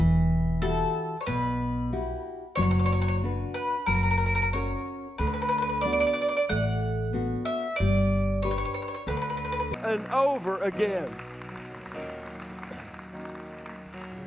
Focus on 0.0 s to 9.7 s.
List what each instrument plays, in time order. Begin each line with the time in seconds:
Already playing: nylon-string guitar E3
0.00 upright bass E1
0.62 nylon-string guitar E4 F#4 G4, mandolin A4
1.21 mandolin C#5
1.26 upright bass B1, nylon-string guitar B2, mandolin B4
1.92 nylon-string guitar E4 F#4 G4
2.55 upright bass F#1, nylon-string guitar F#3, mandolin C#5
2.62 mandolin C#5
2.71 mandolin C#5
2.79 mandolin C#5
2.86 mandolin C#5
2.92 mandolin C#5
3.02 mandolin C#5
3.08 mandolin C#5
3.23 nylon-string guitar D4 F#4 B4
3.54 mandolin B4
3.86 upright bass F#1, nylon-string guitar F#3, mandolin A#4
3.94 mandolin A#4
4.03 mandolin A#4
4.11 mandolin A#4
4.18 mandolin A#4
4.26 mandolin A#4
4.35 mandolin A#4
4.42 mandolin A#4
4.53 nylon-string guitar C#4 F#4 A#4, mandolin C#5
5.18 upright bass D2, nylon-string guitar D3, mandolin B4
5.27 mandolin B4
5.34 mandolin B4
5.42 mandolin B4
5.49 mandolin B4
5.58 mandolin B4
5.69 mandolin B4
5.81 nylon-string guitar B3 D4, mandolin D5
5.86 nylon-string guitar F#4
5.93 mandolin D5
6.00 mandolin D5
6.07 mandolin D5
6.13 mandolin D5
6.21 mandolin D5
6.29 mandolin D5
6.36 mandolin D5
6.49 upright bass A1, nylon-string guitar A3, mandolin F#5
7.13 nylon-string guitar B3 D4 F#4
7.45 mandolin E5
7.76 nylon-string guitar G3, mandolin D5
7.80 upright bass G1
8.42 nylon-string guitar D4 G4 B4, mandolin C#5
8.51 mandolin C#5
8.58 mandolin C#5
8.65 mandolin C#5
8.74 mandolin C#5
8.82 mandolin C#5
8.88 mandolin C#5
8.94 mandolin C#5
9.07 upright bass D2, nylon-string guitar D3, mandolin B4
9.17 mandolin B4
9.22 mandolin B4
9.30 mandolin B4
9.37 mandolin B4
9.45 mandolin B4
9.52 mandolin B4
9.60 mandolin B4
9.71 nylon-string guitar D4 G4 B4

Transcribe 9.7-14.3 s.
and over again.